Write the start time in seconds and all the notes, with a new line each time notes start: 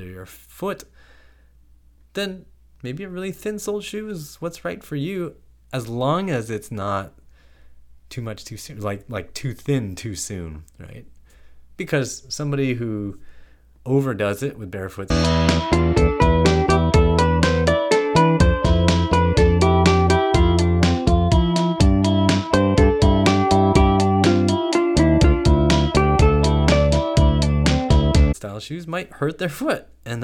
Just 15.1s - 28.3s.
Already playing: E2
15.24 E4, closed hi-hat
15.48 E4, snare, closed hi-hat
15.72 E2 D4 F4, closed hi-hat
15.96 E2 D4 A4, kick, closed hi-hat
16.20 E2 E4 B4, kick, closed hi-hat
16.45 D4 G4, snare, closed hi-hat
16.68 E2 E4 G4, closed hi-hat
16.94 E2 E4 A4, kick, closed hi-hat
17.18 D4 B4, closed hi-hat
17.43 B3 C5, snare, closed hi-hat
17.67 E4 D5, closed hi-hat
17.91 D4 A4, snare, closed hi-hat
18.15 E3 D4 B4, closed hi-hat
18.40 F2 D4 C5, kick, closed hi-hat
18.64 F2 E4, kick, snare, closed hi-hat
18.88 E4, snare, closed hi-hat
19.11 F2 D4 B4, closed hi-hat
19.37 F2 D4 A4, kick, snare, closed hi-hat
19.61 E4 G4, closed hi-hat
19.86 D4 G4, snare, closed hi-hat
20.10 E4 G4, closed hi-hat
20.34 F2 E4 F4, kick, closed hi-hat
20.59 D4, closed hi-hat
20.83 C4, snare, closed hi-hat
21.07 F2 F4, kick, closed hi-hat
21.31 F3 E4, kick, closed hi-hat
21.56 E4, snare, closed hi-hat
21.80 G2 D4, kick, closed hi-hat
22.04 E4, closed hi-hat
22.29 E4, snare, closed hi-hat
22.53 G2 D4 C5, closed hi-hat
22.77 G2 D4 A4, kick, closed hi-hat
23.02 G2 E4, kick, closed hi-hat
23.26 D4 G4, snare, closed hi-hat
23.51 G2 E4, closed hi-hat
23.75 G2 E4 G4, kick, closed hi-hat
24.00 D4, closed hi-hat
24.24 C4 F4, snare, closed hi-hat
24.48 E4, closed hi-hat
24.72 D4 F4, closed hi-hat
24.96 D#2 D4 E4, closed hi-hat
25.21 D2 D4 F4, kick, closed hi-hat
25.45 D2 E4, kick, closed hi-hat
25.70 E4, snare, closed hi-hat
25.94 D2 D4 G4, closed hi-hat
26.19 D2 D4 A4, kick, closed hi-hat
26.43 E4, closed hi-hat
26.68 D4, snare, closed hi-hat
26.72 D5
26.92 E4, snare, closed hi-hat
27.17 D2 E4, kick, closed hi-hat
27.42 D4, closed hi-hat
27.66 C4, snare, closed hi-hat
27.90 D2 E4, kick, snare, closed hi-hat
28.14 D2 D4, kick, snare, closed hi-hat